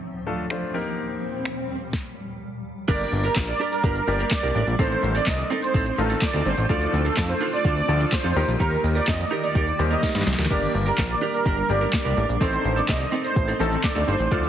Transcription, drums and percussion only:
0.50 finger snap
1.45 finger snap
1.93 kick, snare
2.88 kick, closed hi-hat, crash, shaker
3.00 closed hi-hat, shaker
3.12 open hi-hat, shaker
3.25 closed hi-hat, shaker
3.36 kick, snare, clap, closed hi-hat, tambourine, shaker
3.48 closed hi-hat, shaker
3.60 open hi-hat, shaker
3.72 closed hi-hat, shaker
3.84 kick, closed hi-hat, shaker
3.96 closed hi-hat, shaker
4.07 open hi-hat, shaker
4.19 closed hi-hat, shaker
4.31 kick, snare, clap, closed hi-hat, tambourine, shaker
4.43 closed hi-hat, shaker
4.55 open hi-hat, shaker
4.67 closed hi-hat, shaker
4.79 kick, closed hi-hat, shaker
4.91 closed hi-hat, shaker
5.03 open hi-hat, shaker
5.15 closed hi-hat, shaker
5.26 kick, snare, clap, closed hi-hat, tambourine, shaker
5.38 closed hi-hat, shaker
5.50 open hi-hat, shaker
5.62 closed hi-hat, shaker
5.74 kick, closed hi-hat, shaker
5.86 closed hi-hat, shaker
5.98 open hi-hat, shaker
6.10 closed hi-hat, shaker
6.22 kick, snare, clap, closed hi-hat, tambourine, shaker
6.34 closed hi-hat, shaker
6.46 open hi-hat, shaker
6.58 closed hi-hat, shaker
6.69 kick, closed hi-hat, shaker
6.82 closed hi-hat, shaker
6.93 open hi-hat, shaker
7.06 closed hi-hat, shaker
7.17 kick, snare, clap, closed hi-hat, tambourine, shaker
7.29 closed hi-hat, shaker
7.41 open hi-hat, shaker
7.53 closed hi-hat, shaker
7.65 kick, closed hi-hat, shaker
7.77 closed hi-hat, shaker
7.88 open hi-hat, shaker
8.00 closed hi-hat, shaker
8.12 kick, snare, clap, closed hi-hat, tambourine, shaker
8.24 closed hi-hat, shaker
8.36 open hi-hat, shaker
8.48 closed hi-hat, shaker
8.60 kick, closed hi-hat, shaker
8.72 closed hi-hat, shaker
8.84 open hi-hat, shaker
8.96 closed hi-hat, shaker
9.08 kick, snare, clap, closed hi-hat, tambourine, shaker
9.20 closed hi-hat, shaker
9.32 open hi-hat, shaker
9.43 closed hi-hat, shaker
9.55 kick, closed hi-hat, shaker
9.67 closed hi-hat, shaker
9.79 open hi-hat, shaker
9.91 closed hi-hat, shaker
10.03 kick, snare, closed hi-hat, tambourine, shaker
10.09 snare
10.15 snare, closed hi-hat, shaker
10.21 snare
10.27 snare, open hi-hat, shaker
10.33 snare
10.39 snare, closed hi-hat, shaker
10.45 snare
10.50 kick, crash
10.63 closed hi-hat, shaker
10.74 open hi-hat, shaker
10.87 closed hi-hat, shaker
10.98 kick, snare, clap, closed hi-hat, tambourine, shaker
11.10 closed hi-hat, shaker
11.22 open hi-hat, shaker
11.34 closed hi-hat, shaker
11.46 kick, closed hi-hat, shaker
11.58 closed hi-hat, shaker
11.69 open hi-hat, shaker
11.81 closed hi-hat, shaker
11.93 kick, snare, clap, closed hi-hat, tambourine, shaker
12.05 closed hi-hat, shaker
12.17 open hi-hat, shaker
12.29 closed hi-hat, shaker
12.41 kick, closed hi-hat, shaker
12.53 closed hi-hat, shaker
12.65 open hi-hat, shaker
12.77 closed hi-hat, shaker
12.88 kick, snare, clap, closed hi-hat, tambourine, shaker
13.01 closed hi-hat, shaker
13.13 open hi-hat, shaker
13.24 closed hi-hat, shaker
13.36 kick, closed hi-hat, shaker
13.48 closed hi-hat, shaker
13.60 open hi-hat, shaker
13.72 closed hi-hat, shaker
13.84 kick, snare, clap, closed hi-hat, tambourine, shaker
13.96 closed hi-hat, shaker
14.08 open hi-hat, shaker
14.20 closed hi-hat, shaker
14.31 kick, closed hi-hat, shaker
14.44 closed hi-hat, shaker

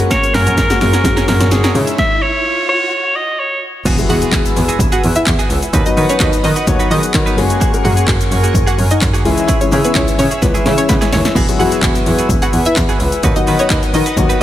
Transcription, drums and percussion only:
0.00 closed hi-hat
0.11 kick, snare, closed hi-hat, shaker
0.23 closed hi-hat, shaker
0.34 snare, open hi-hat, shaker
0.47 closed hi-hat, shaker
0.58 kick, snare, closed hi-hat, shaker
0.70 snare, closed hi-hat, shaker
0.81 snare, open hi-hat, shaker
0.93 snare, closed hi-hat, shaker
1.04 kick, snare, closed hi-hat, shaker
1.17 snare, closed hi-hat, shaker
1.28 snare, open hi-hat, shaker
1.40 snare, closed hi-hat, shaker
1.51 snare, closed hi-hat, shaker
1.64 snare, closed hi-hat, shaker
1.75 open hi-hat, shaker
1.87 closed hi-hat, shaker
1.98 kick, snare
3.86 kick, closed hi-hat, crash, shaker
3.98 closed hi-hat, shaker
4.10 open hi-hat, shaker
4.22 closed hi-hat, shaker
4.33 kick, clap, closed hi-hat, shaker
4.46 closed hi-hat, shaker
4.57 open hi-hat, shaker
4.69 closed hi-hat, shaker
4.80 kick, closed hi-hat, shaker
4.92 closed hi-hat, shaker
5.04 open hi-hat, shaker
5.16 closed hi-hat, shaker
5.26 kick, clap, closed hi-hat, shaker
5.39 closed hi-hat, shaker
5.50 open hi-hat, shaker
5.62 closed hi-hat, shaker
5.74 kick, closed hi-hat, shaker
5.86 closed hi-hat, shaker
5.97 open hi-hat, shaker
6.09 closed hi-hat, shaker
6.20 kick, clap, closed hi-hat, shaker
6.33 closed hi-hat, shaker
6.44 open hi-hat, shaker
6.56 closed hi-hat, shaker
6.67 kick, closed hi-hat, shaker
6.80 closed hi-hat, shaker
6.91 open hi-hat, shaker
7.03 closed hi-hat, shaker
7.14 kick, clap, closed hi-hat, shaker
7.26 closed hi-hat, shaker
7.38 open hi-hat, shaker
7.50 closed hi-hat, shaker
7.61 kick, closed hi-hat, shaker
7.74 closed hi-hat, shaker
7.85 open hi-hat, shaker
7.97 closed hi-hat, shaker
8.08 kick, clap, closed hi-hat, shaker
8.21 closed hi-hat, shaker
8.32 open hi-hat, shaker
8.44 closed hi-hat, shaker
8.55 kick, closed hi-hat, shaker
8.67 closed hi-hat, shaker
8.79 open hi-hat, shaker
8.91 closed hi-hat, shaker
9.01 kick, clap, closed hi-hat, shaker
9.14 closed hi-hat, shaker
9.25 open hi-hat, shaker
9.37 closed hi-hat, shaker
9.49 kick, closed hi-hat, shaker
9.61 closed hi-hat, shaker
9.72 open hi-hat, shaker
9.84 closed hi-hat, shaker
9.95 kick, clap, closed hi-hat, shaker
10.08 closed hi-hat, shaker
10.19 open hi-hat, shaker
10.31 closed hi-hat, shaker
10.42 kick, snare, closed hi-hat, shaker
10.55 closed hi-hat, shaker
10.66 snare, open hi-hat, shaker
10.78 closed hi-hat, shaker
10.89 kick, snare, closed hi-hat, shaker
11.02 snare, closed hi-hat, shaker
11.13 snare, open hi-hat, shaker
11.25 snare, closed hi-hat, shaker
11.36 kick, crash, shaker
11.48 closed hi-hat, shaker
11.60 open hi-hat, shaker
11.72 closed hi-hat, shaker
11.83 kick, clap, closed hi-hat, shaker
11.95 closed hi-hat, shaker
12.06 open hi-hat, shaker
12.18 closed hi-hat, shaker
12.30 kick, closed hi-hat, shaker
12.42 closed hi-hat, shaker
12.53 open hi-hat, shaker
12.65 closed hi-hat, shaker
12.76 kick, clap, closed hi-hat, shaker
12.89 closed hi-hat, shaker
13.00 open hi-hat, shaker
13.12 closed hi-hat, shaker
13.23 kick, closed hi-hat, shaker
13.36 closed hi-hat, shaker
13.47 open hi-hat, shaker
13.59 closed hi-hat, shaker
13.70 kick, clap, closed hi-hat, shaker
13.83 closed hi-hat, shaker
13.94 open hi-hat, shaker
14.06 closed hi-hat, shaker
14.17 kick, closed hi-hat, shaker
14.30 closed hi-hat, shaker

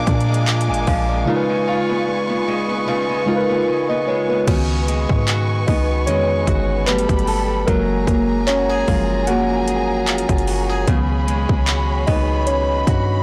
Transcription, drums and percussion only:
0.07 kick, closed hi-hat
0.21 closed hi-hat
0.34 closed hi-hat
0.47 clap, closed hi-hat
0.61 closed hi-hat
0.74 closed hi-hat
0.87 kick, open hi-hat
4.48 kick, closed hi-hat, crash
4.88 closed hi-hat
5.09 kick
5.28 clap, closed hi-hat
5.68 kick, open hi-hat
6.07 closed hi-hat
6.47 kick, closed hi-hat
6.87 clap, closed hi-hat
6.98 closed hi-hat
7.09 kick, closed hi-hat
7.19 closed hi-hat
7.27 open hi-hat
7.68 kick, closed hi-hat
8.07 kick, closed hi-hat
8.48 clap, closed hi-hat
8.88 kick, open hi-hat
9.27 closed hi-hat
9.68 closed hi-hat
10.07 clap, closed hi-hat
10.18 closed hi-hat
10.29 kick, closed hi-hat
10.38 closed hi-hat
10.47 open hi-hat
10.87 kick, closed hi-hat
11.28 closed hi-hat
11.49 kick
11.67 clap, closed hi-hat
12.07 kick, open hi-hat
12.47 closed hi-hat
12.87 kick, closed hi-hat

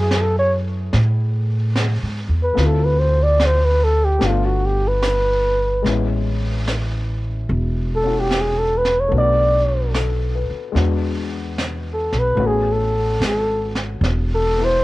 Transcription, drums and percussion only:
0.11 snare, hi-hat pedal
0.93 brush sweep, snare
1.76 snare, hi-hat pedal
2.57 brush sweep, snare
3.40 snare, hi-hat pedal
4.21 brush sweep, snare
5.03 snare, hi-hat pedal
5.86 brush sweep, snare
6.67 snare, hi-hat pedal
7.49 brush sweep
8.31 snare, hi-hat pedal
8.85 snare
9.13 brush sweep
9.95 snare, hi-hat pedal
10.76 brush sweep, snare
11.58 snare, hi-hat pedal
12.13 snare
12.40 brush sweep
13.22 snare, hi-hat pedal
13.75 snare
14.03 brush sweep, snare

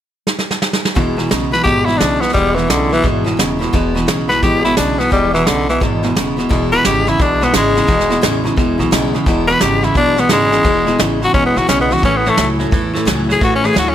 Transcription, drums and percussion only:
0.27 snare
0.39 snare
0.51 snare
0.62 snare
0.73 snare
0.85 snare
0.96 kick, snare
1.19 snare
1.31 snare, hi-hat pedal
1.53 snare
1.66 kick, snare
1.88 snare
2.00 snare, hi-hat pedal
2.22 snare
2.28 snare
2.35 kick, snare
2.57 snare
2.70 snare, hi-hat pedal
2.92 snare
3.04 kick, snare
3.26 snare
3.39 snare, hi-hat pedal
3.61 snare
3.74 kick, snare
3.96 snare
4.08 snare, hi-hat pedal
4.30 snare
4.42 kick, snare
4.65 snare
4.77 snare, hi-hat pedal
4.99 snare
5.12 kick, snare
5.34 snare
5.47 snare, hi-hat pedal
5.69 snare
5.81 kick, snare
6.03 snare
6.16 snare, hi-hat pedal
6.38 snare
6.51 kick, snare
6.72 snare
6.85 snare, hi-hat pedal
7.07 snare
7.20 kick, snare
7.42 snare
7.54 snare, hi-hat pedal
7.76 snare
7.89 kick, snare
8.00 snare
8.10 snare
8.23 snare, hi-hat pedal
8.45 snare
8.58 kick, snare
8.80 snare
8.92 snare, hi-hat pedal
9.14 snare
9.26 kick, snare
9.48 snare
9.61 snare, hi-hat pedal
9.82 snare
9.95 kick, snare
10.17 snare
10.29 snare, hi-hat pedal
10.52 snare
10.64 kick, snare
10.87 snare
10.99 snare, hi-hat pedal
11.22 snare
11.34 kick, snare
11.56 snare
11.69 snare, hi-hat pedal
11.91 snare
11.97 snare
12.03 kick, snare
12.26 snare
12.37 snare, hi-hat pedal
12.60 snare
12.72 kick, snare
12.95 snare
13.07 snare, hi-hat pedal
13.30 snare
13.41 kick, snare
13.63 snare
13.76 snare, hi-hat pedal

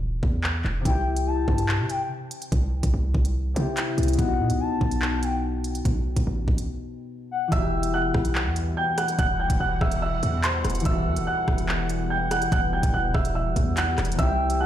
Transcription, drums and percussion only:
0.23 kick
0.44 clap
0.64 clap
0.85 kick, closed hi-hat
1.17 closed hi-hat
1.48 kick
1.58 closed hi-hat
1.69 clap
1.90 closed hi-hat
2.31 closed hi-hat
2.42 closed hi-hat
2.52 kick, closed hi-hat
2.83 kick, closed hi-hat
3.14 kick
3.25 closed hi-hat
3.56 closed hi-hat
3.77 clap, closed hi-hat
3.98 closed hi-hat
4.03 closed hi-hat
4.08 closed hi-hat
4.13 closed hi-hat
4.19 kick, closed hi-hat
4.50 closed hi-hat
4.81 kick
4.91 closed hi-hat
5.02 clap
5.23 closed hi-hat
5.64 closed hi-hat
5.75 closed hi-hat
5.85 kick, closed hi-hat
6.16 kick, closed hi-hat
6.48 kick
6.58 closed hi-hat
7.52 kick, closed hi-hat
7.83 closed hi-hat
8.14 kick, cross-stick
8.25 closed hi-hat
8.35 clap
8.56 closed hi-hat
8.98 cross-stick, closed hi-hat
9.08 closed hi-hat
9.19 kick, closed hi-hat
9.50 kick, closed hi-hat
9.81 kick, cross-stick
9.92 closed hi-hat
10.23 closed hi-hat
10.44 clap, closed hi-hat
10.64 cross-stick, closed hi-hat
10.70 closed hi-hat
10.75 closed hi-hat
10.80 closed hi-hat
10.85 kick, closed hi-hat
11.16 closed hi-hat
11.48 kick, cross-stick
11.58 closed hi-hat
11.69 clap
11.89 closed hi-hat
12.31 cross-stick, closed hi-hat
12.42 closed hi-hat
12.52 kick, closed hi-hat
12.83 kick, closed hi-hat
13.14 kick, cross-stick
13.25 closed hi-hat
13.56 kick, closed hi-hat
13.77 clap, closed hi-hat
13.98 cross-stick, clap, closed hi-hat
14.05 closed hi-hat
14.12 closed hi-hat
14.19 kick, closed hi-hat
14.50 closed hi-hat

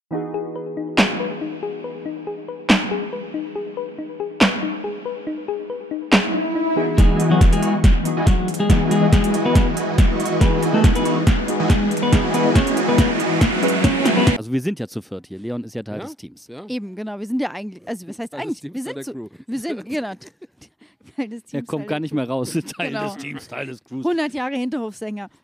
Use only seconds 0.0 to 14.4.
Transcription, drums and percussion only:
0.98 snare, clap
2.70 snare, clap
4.41 snare, clap
6.13 snare, clap
6.98 kick, snare, closed hi-hat
7.20 closed hi-hat
7.41 kick, snare, closed hi-hat
7.53 closed hi-hat
7.63 closed hi-hat
7.84 kick, snare, closed hi-hat
8.05 closed hi-hat
8.27 kick, snare, closed hi-hat
8.48 closed hi-hat
8.54 closed hi-hat
8.70 kick, snare, closed hi-hat
8.91 closed hi-hat
9.13 kick, snare, closed hi-hat
9.24 closed hi-hat
9.34 closed hi-hat
9.55 kick, snare, closed hi-hat
9.77 closed hi-hat
9.98 kick, snare, closed hi-hat
10.20 closed hi-hat
10.26 closed hi-hat
10.41 kick, snare, closed hi-hat
10.63 closed hi-hat
10.84 kick, snare, closed hi-hat
10.95 closed hi-hat
11.05 closed hi-hat
11.27 kick, snare, closed hi-hat
11.48 closed hi-hat
11.70 kick, snare, closed hi-hat
11.91 closed hi-hat
11.97 closed hi-hat
12.13 kick, snare, closed hi-hat
12.34 closed hi-hat
12.55 kick, snare, closed hi-hat
12.67 closed hi-hat
12.77 closed hi-hat
12.98 kick, snare, closed hi-hat
13.20 closed hi-hat
13.41 kick, snare, closed hi-hat
13.63 closed hi-hat
13.68 closed hi-hat
13.84 kick, snare, closed hi-hat
14.05 snare, closed hi-hat
14.27 kick, snare, closed hi-hat

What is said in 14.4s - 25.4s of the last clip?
Also wir sind ja zu viert hier. Leon ist ja Teil Ja? des Teams. Ja? Eben, genau. Wir sind ja eigentlich, also was heißt Teil eigentlich? Wir sind zu, wir sind, genau. Teil des Teams. Er kommt Teil gar nicht mehr raus. Teil Genau. des Teams, Teil des Crews. 100 Jahre Hinterhofsänger.